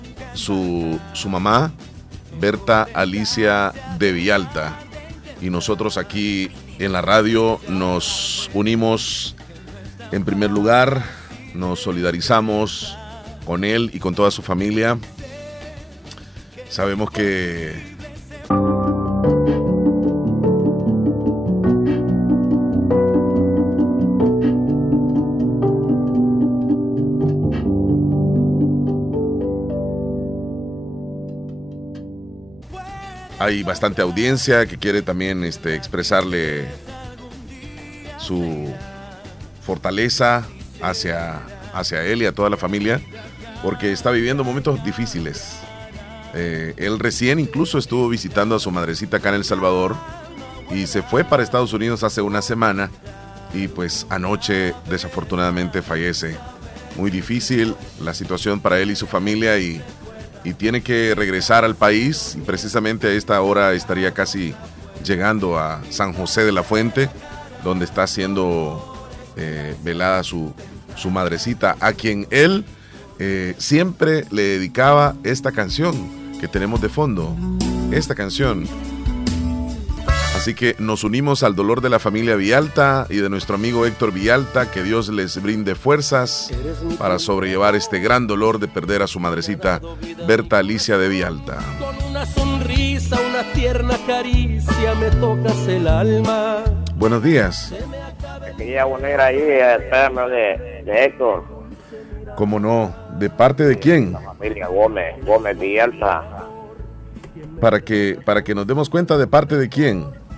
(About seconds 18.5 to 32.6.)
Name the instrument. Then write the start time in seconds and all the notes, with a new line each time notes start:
felt piano
Already playing: G2 G3 D4 G4 C5 G5
18.50 D6
18.67 D4
18.86 D4
19.05 G3
19.24 D2 B4
19.47 A3 D4
19.66 F#3
19.85 A3 D4
20.04 A3 D4
20.25 A2
20.43 F#3 A4
20.65 A3 D4
20.86 A2
21.06 A3 D4
21.25 A3 D4
21.46 F#3
21.64 B1 F#4
21.87 B3 D4
22.07 F#3
22.29 B3 D4
22.51 B3 D4
22.72 F#2
22.90 F#3 B4
23.14 B3 D4
23.36 F#2
23.57 B3 D4
23.78 B3 D4
23.99 F#3
24.20 B1 A4
24.44 B3 D4
24.67 D3
24.92 B3 D4
25.15 B3 D4
25.39 B2
25.62 D3 G4
25.89 B3 D4
26.14 B2
26.41 B3 D4
26.69 B3 D4
26.97 D3
27.20 G1 G4
27.43 D2
27.65 G2
27.89 D3
28.12 G3
28.35 B3
28.61 D4
28.87 G4
29.13 A4
29.41 B4
29.70 D5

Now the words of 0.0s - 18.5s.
su, su mamá, Berta Alicia de Villalta. Y nosotros aquí en la radio nos unimos en primer lugar, nos solidarizamos con él y con toda su familia. Sabemos que